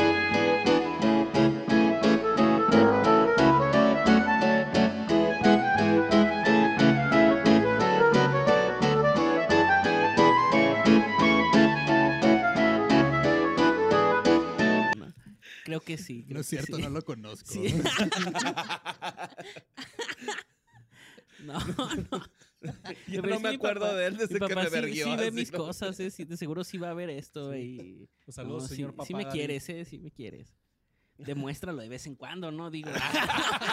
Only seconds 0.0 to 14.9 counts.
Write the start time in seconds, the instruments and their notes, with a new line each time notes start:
Already playing: upright bass F#2, violin G#4, accordion G#5
0.31 upright bass G#2, steel-string acoustic guitar E3 B3 D4 G#4
0.64 upright bass E2, steel-string acoustic guitar E3 B3 D4 G#4, violin F#4
0.85 violin E4
0.99 upright bass A1, steel-string acoustic guitar C#3 E3 A3 C#4 G#4
1.34 upright bass C#2, steel-string acoustic guitar C#3 E3 A3 C#4 G#4
1.54 muted upright bass stroke
1.68 upright bass B1, steel-string acoustic guitar C#3 E3 A3 C#4 G#4, accordion G#5
1.89 accordion E5
2.01 upright bass A1, steel-string acoustic guitar C#3 E3 A3 C#4 G#4, accordion C#5
2.23 accordion A4
2.36 upright bass F#1, steel-string acoustic guitar C#3 E3 A3 C#4 F#4, accordion G#4
2.57 accordion A4
2.68 upright bass G#1, steel-string acoustic guitar C#3 E3 A3, accordion A#4
2.73 steel-string acoustic guitar C#4 F#4
2.91 accordion B4
3.02 upright bass B1, steel-string acoustic guitar C#3 E3 A3 C#4 F#4, accordion A4
3.26 accordion A#4
3.37 upright bass C#2, steel-string acoustic guitar C#3 E3 A3 C#4 F#4, accordion B4
3.60 accordion C#5
3.71 upright bass D2, steel-string acoustic guitar D3 F#3 A3 C#4 F#4, accordion D5
3.94 accordion E5
4.05 upright bass E2, steel-string acoustic guitar D3 F#3 A3 C#4 F#4, accordion F#5
4.27 accordion A5
4.39 upright bass D2, steel-string acoustic guitar D3 F#3 A3 C#4 F#4
4.73 upright bass F#2, steel-string acoustic guitar D3 F#3 A3 C#4 F#4
5.07 upright bass E2, steel-string acoustic guitar E3 G#3 B3 E4 G#4
5.29 accordion G#5
5.41 upright bass B2, steel-string acoustic guitar E3 G#3 B3 E4 G#4, accordion F#5
5.62 accordion G5
5.74 upright bass G#2, steel-string acoustic guitar E3 G#3, accordion G#5
5.79 steel-string acoustic guitar B3 E4 G#4
5.96 accordion B4
6.09 upright bass E2, steel-string acoustic guitar E3 G#3 B3 E4 G#4, accordion E5
6.30 accordion G#5
6.43 upright bass A1, steel-string acoustic guitar C#3 E3 A3 C#4 G#4, accordion A5
6.63 accordion G#5
6.77 upright bass C#2, steel-string acoustic guitar C#3 E3 A3 C#4 G#4, accordion F#5
6.97 accordion F5
7.10 upright bass B1, steel-string acoustic guitar C#3 E3 A3 C#4 G#4, accordion E5
7.30 accordion C#5
7.44 upright bass A1, steel-string acoustic guitar C#3 E3 A3 C#4 G#4, accordion G#4
7.64 accordion B4
7.78 upright bass D2, steel-string acoustic guitar D3 F#3 B3 F#4 A4, accordion A4
7.98 accordion A#4
8.12 upright bass C#2, steel-string acoustic guitar D3 F#3 B3 F#4 A4, accordion B4
8.33 accordion C#5
8.46 upright bass B1, steel-string acoustic guitar D3 F#3 B3 F#4 A4, accordion D5
8.67 accordion F#4
8.80 upright bass D2, steel-string acoustic guitar D3 F#3 B3 F#4 A4, accordion A4
9.03 accordion D5
9.15 upright bass E2, steel-string acoustic guitar E3 B3 D4 G#4, accordion C#5
9.37 accordion E5
9.49 upright bass F#2, steel-string acoustic guitar E3 B3 D4 G#4, accordion A5
9.69 accordion G5
9.83 upright bass G#2, steel-string acoustic guitar E3 B3 D4 G#4, accordion G#5
10.03 accordion A5
10.17 upright bass B2, steel-string acoustic guitar E3 B3 D4 G#4, accordion B5
10.37 accordion C6
10.50 upright bass A2, steel-string acoustic guitar C#3 E3 A3 C#4 G#4, accordion C#6
10.73 accordion E5
10.85 upright bass G#2, steel-string acoustic guitar C#3 E3 A3 C#4 G#4, accordion G#5
11.07 accordion B5
11.18 upright bass E2, steel-string acoustic guitar C#3 E3 A3 C#4 G#4, accordion C#6
11.40 accordion B5
11.53 upright bass D2, steel-string acoustic guitar C#3 E3 A3 C#4 G#4, accordion A5
11.75 accordion G#5
11.87 upright bass C#2, steel-string acoustic guitar C#3 E3 A3 C#4 F#4, accordion A5
12.08 accordion G#5
12.22 upright bass B1, steel-string acoustic guitar C#3 E3 A3 C#4 F#4, accordion F#5
12.43 accordion F5
12.55 upright bass A1, steel-string acoustic guitar C#3 E3 A3 C#4 F#4, accordion E5
12.77 accordion G#4
12.89 upright bass C#2, steel-string acoustic guitar C#3 E3 A3 C#4 F#4, accordion C#5
13.12 accordion E5
13.23 upright bass E2, steel-string acoustic guitar E3 B3 D4 G#4, accordion D5
13.44 accordion C#5
13.57 upright bass F#2, steel-string acoustic guitar E3 B3 D4 G#4, accordion B4
13.77 accordion A4
13.91 upright bass G#2, steel-string acoustic guitar E3 B3 D4 G#4, accordion G#4
14.10 accordion B4
14.25 upright bass E2, steel-string acoustic guitar E3 B3 D4 G#4
14.58 steel-string acoustic guitar B2 F#3 A3 D#4 F#4, upright bass B2, accordion A5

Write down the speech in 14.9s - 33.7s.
no. Creo que sí. creo No es cierto, sí. no lo conozco. Sí. No, no. Yo Pero no sí, me acuerdo papá- de él desde mi que me sí, verguió. Sí ve mis ¿no? cosas, eh, sí, de seguro sí va a ver esto. Y... Pues saludos, No, sí- señor sí, papá me David. quieres, eh, sí me quieres. Demuéstralo de vez en cuando, ¿no? Digo,